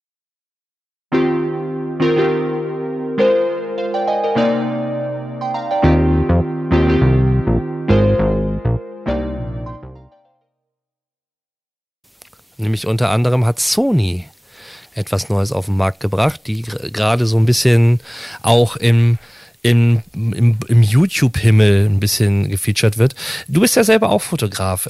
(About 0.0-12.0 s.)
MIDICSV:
0, 0, Header, 1, 3, 480
1, 0, Start_track
1, 0, Key_signature, -3, "major"
1, 0, Tempo, 588235
1, 923, Time_signature, 4, 2, 24, 8
1, 9822, End_track
2, 0, Start_track
2, 0, Title_t, "Synth keys"
2, 0, Program_c, 0, 88
2, 911, Note_on_c, 0, 51, 80
2, 918, Note_on_c, 0, 60, 79
2, 925, Note_on_c, 0, 65, 72
2, 931, Note_on_c, 0, 67, 92
2, 1057, Control_c, 0, 64, 127
2, 1554, Note_off_c, 0, 51, 0
2, 1557, Note_off_c, 0, 60, 0
2, 1561, Note_off_c, 0, 65, 0
2, 1564, Note_off_c, 0, 67, 0
2, 1630, Note_on_c, 0, 51, 84
2, 1636, Note_on_c, 0, 60, 79
2, 1644, Note_on_c, 0, 65, 78
2, 1650, Note_on_c, 0, 70, 97
2, 1751, Note_off_c, 0, 51, 0
2, 1755, Note_off_c, 0, 60, 0
2, 1759, Note_off_c, 0, 65, 0
2, 1761, Note_off_c, 0, 70, 0
2, 1763, Note_on_c, 0, 51, 81
2, 1771, Note_on_c, 0, 60, 76
2, 1777, Note_on_c, 0, 65, 73
2, 1784, Note_on_c, 0, 67, 91
2, 2589, Note_off_c, 0, 65, 0
2, 2593, Note_on_c, 0, 56, 84
2, 2595, Note_off_c, 0, 51, 0
2, 2599, Note_off_c, 0, 60, 0
2, 2599, Note_on_c, 0, 65, 76
2, 2605, Note_off_c, 0, 67, 0
2, 2606, Note_on_c, 0, 70, 77
2, 2613, Note_on_c, 0, 72, 89
2, 2614, Control_c, 0, 64, 0
2, 2772, Control_c, 0, 64, 127
2, 3077, Note_off_c, 0, 72, 0
2, 3082, Note_on_c, 0, 77, 62
2, 3085, Note_off_c, 0, 70, 0
2, 3087, Note_on_c, 0, 72, 54
2, 3208, Note_off_c, 0, 77, 0
2, 3210, Note_off_c, 0, 72, 0
2, 3215, Note_on_c, 0, 79, 70
2, 3220, Note_on_c, 0, 74, 57
2, 3318, Note_off_c, 0, 79, 0
2, 3320, Note_off_c, 0, 74, 0
2, 3325, Note_on_c, 0, 80, 71
2, 3329, Note_on_c, 0, 75, 61
2, 3446, Note_off_c, 0, 75, 0
2, 3447, Note_off_c, 0, 56, 0
2, 3450, Note_off_c, 0, 65, 0
2, 3450, Note_off_c, 0, 80, 0
2, 3456, Note_on_c, 0, 75, 64
2, 3461, Note_on_c, 0, 70, 52
2, 3553, Note_on_c, 0, 48, 88
2, 3560, Note_on_c, 0, 58, 81
2, 3566, Note_on_c, 0, 63, 82
2, 3572, Note_on_c, 0, 74, 97
2, 3574, Control_c, 0, 64, 0
2, 3684, Note_off_c, 0, 75, 0
2, 3686, Note_off_c, 0, 70, 0
2, 3721, Control_c, 0, 64, 127
2, 4288, Note_off_c, 0, 74, 0
2, 4407, Note_off_c, 0, 48, 0
2, 4410, Note_off_c, 0, 58, 0
2, 4414, Note_off_c, 0, 63, 0
2, 4416, Note_on_c, 0, 84, 65
2, 4421, Note_on_c, 0, 79, 55
2, 4518, Note_off_c, 0, 84, 0
2, 4521, Note_off_c, 0, 79, 0
2, 4523, Note_on_c, 0, 82, 68
2, 4528, Note_on_c, 0, 77, 60
2, 4649, Note_off_c, 0, 82, 0
2, 4651, Note_off_c, 0, 77, 0
2, 4657, Note_on_c, 0, 79, 64
2, 4663, Note_on_c, 0, 74, 55
2, 4753, Note_on_c, 0, 51, 83
2, 4758, Note_on_c, 0, 60, 77
2, 4765, Note_on_c, 0, 65, 75
2, 4772, Note_on_c, 0, 67, 88
2, 4774, Control_c, 0, 64, 0
2, 4884, Note_off_c, 0, 79, 0
2, 4887, Note_off_c, 0, 74, 0
2, 4926, Control_c, 0, 64, 127
2, 5395, Note_off_c, 0, 51, 0
2, 5398, Note_off_c, 0, 60, 0
2, 5401, Note_off_c, 0, 65, 0
2, 5405, Note_off_c, 0, 67, 0
2, 5473, Note_on_c, 0, 51, 83
2, 5480, Note_on_c, 0, 60, 80
2, 5487, Note_on_c, 0, 65, 80
2, 5494, Note_on_c, 0, 67, 92
2, 5593, Note_off_c, 0, 51, 0
2, 5597, Note_off_c, 0, 60, 0
2, 5600, Note_off_c, 0, 65, 0
2, 5604, Note_off_c, 0, 67, 0
2, 5605, Note_on_c, 0, 51, 80
2, 5612, Note_on_c, 0, 60, 73
2, 5620, Note_on_c, 0, 65, 75
2, 5627, Note_on_c, 0, 67, 92
2, 6429, Note_off_c, 0, 65, 0
2, 6432, Note_on_c, 0, 56, 80
2, 6436, Note_off_c, 0, 51, 0
2, 6438, Note_on_c, 0, 65, 77
2, 6439, Note_off_c, 0, 60, 0
2, 6444, Note_on_c, 0, 70, 73
2, 6447, Note_off_c, 0, 67, 0
2, 6451, Note_on_c, 0, 72, 90
2, 6454, Control_c, 0, 64, 0
2, 6587, Control_c, 0, 64, 127
2, 7287, Note_off_c, 0, 56, 0
2, 7290, Note_off_c, 0, 65, 0
2, 7293, Note_off_c, 0, 70, 0
2, 7296, Note_off_c, 0, 72, 0
2, 7392, Note_on_c, 0, 48, 89
2, 7399, Note_on_c, 0, 58, 85
2, 7406, Note_on_c, 0, 63, 81
2, 7413, Note_on_c, 0, 74, 97
2, 7415, Control_c, 0, 64, 0
2, 7552, Control_c, 0, 64, 127
2, 7883, Note_on_c, 0, 84, 58
2, 7888, Note_off_c, 0, 74, 0
2, 7888, Note_on_c, 0, 79, 49
2, 8111, Note_off_c, 0, 84, 0
2, 8114, Note_off_c, 0, 79, 0
2, 8122, Note_on_c, 0, 82, 69
2, 8126, Note_on_c, 0, 77, 58
2, 8247, Note_off_c, 0, 48, 0
2, 8248, Note_off_c, 0, 82, 0
2, 8250, Note_off_c, 0, 58, 0
2, 8250, Note_off_c, 0, 77, 0
2, 8254, Note_off_c, 0, 63, 0
2, 8254, Note_on_c, 0, 79, 69
2, 8258, Note_on_c, 0, 74, 62
2, 8357, Note_off_c, 0, 79, 0
2, 8359, Note_off_c, 0, 74, 0
2, 8362, Note_on_c, 0, 77, 65
2, 8366, Note_on_c, 0, 72, 55
2, 8488, Note_off_c, 0, 77, 0
2, 8490, Note_off_c, 0, 72, 0
2, 8494, Note_on_c, 0, 75, 58
2, 8498, Note_on_c, 0, 70, 51
2, 8614, Control_c, 0, 64, 0
2, 8723, Note_off_c, 0, 75, 0
2, 8725, Note_off_c, 0, 70, 0
2, 9822, End_track
3, 0, Start_track
3, 0, Title_t, "Analog synth bass"
3, 0, Program_c, 1, 38
3, 4763, Note_on_c, 1, 39, 101
3, 5078, Note_off_c, 1, 39, 0
3, 5135, Note_on_c, 1, 41, 88
3, 5227, Note_off_c, 1, 41, 0
3, 5481, Note_on_c, 1, 39, 97
3, 5685, Note_off_c, 1, 39, 0
3, 5723, Note_on_c, 1, 36, 98
3, 6038, Note_off_c, 1, 36, 0
3, 6095, Note_on_c, 1, 34, 83
3, 6187, Note_off_c, 1, 34, 0
3, 6442, Note_on_c, 1, 32, 104
3, 6646, Note_off_c, 1, 32, 0
3, 6683, Note_on_c, 1, 32, 108
3, 6999, Note_off_c, 1, 32, 0
3, 7056, Note_on_c, 1, 34, 96
3, 7147, Note_off_c, 1, 34, 0
3, 7405, Note_on_c, 1, 36, 91
3, 7644, Note_on_c, 1, 34, 93
3, 7656, Note_off_c, 1, 36, 0
3, 7959, Note_off_c, 1, 34, 0
3, 8017, Note_on_c, 1, 36, 87
3, 8220, Note_off_c, 1, 36, 0
3, 9822, End_track
0, 0, End_of_file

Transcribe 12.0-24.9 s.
Nämlich unter anderem hat Sony etwas Neues auf den Markt gebracht, die gerade so ein bisschen auch im im, im, im YouTube-Himmel ein bisschen gefeatured wird. Du bist ja selber auch Fotograf.